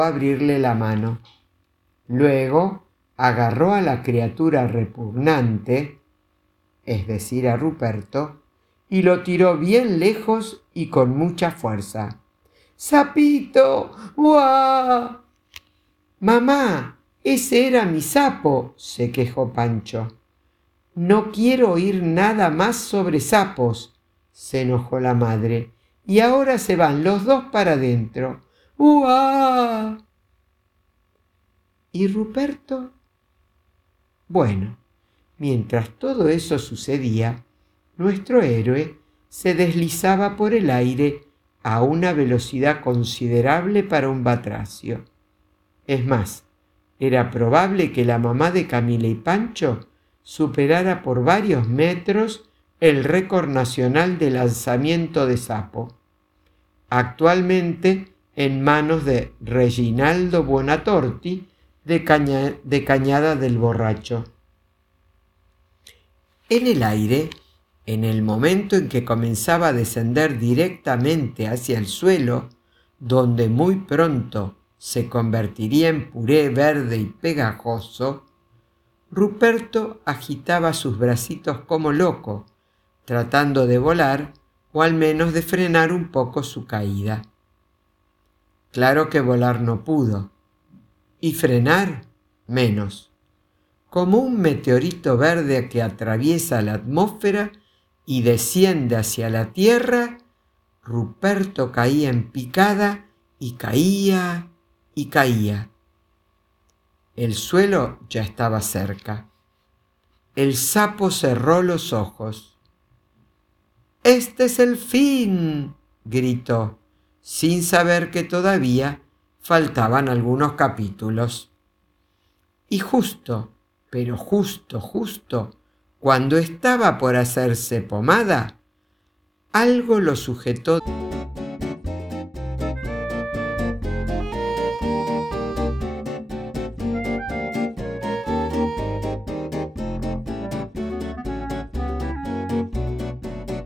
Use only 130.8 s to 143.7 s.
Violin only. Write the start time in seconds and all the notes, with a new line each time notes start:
Already playing: A4
134.09 F4
134.20 G#4
134.32 A#4
134.81 A#4
135.31 G4
138.02 A#4
138.27 A4
138.52 A#4